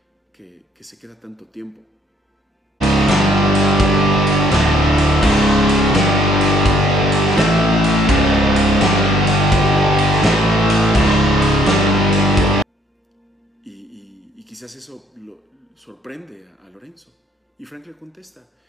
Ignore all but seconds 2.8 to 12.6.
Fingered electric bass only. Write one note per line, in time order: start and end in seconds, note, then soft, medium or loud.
2.80 3.04 C#1 medium
3.08 4.47 G1 medium
4.51 5.18 D1 loud
5.23 5.90 C#1 medium
5.94 7.33 G1 loud
7.37 8.04 A1 loud
8.09 8.76 C#1 medium
8.80 10.19 G1 loud
10.23 10.90 A1 loud
10.95 11.62 C#1 loud
11.66 12.62 G1 loud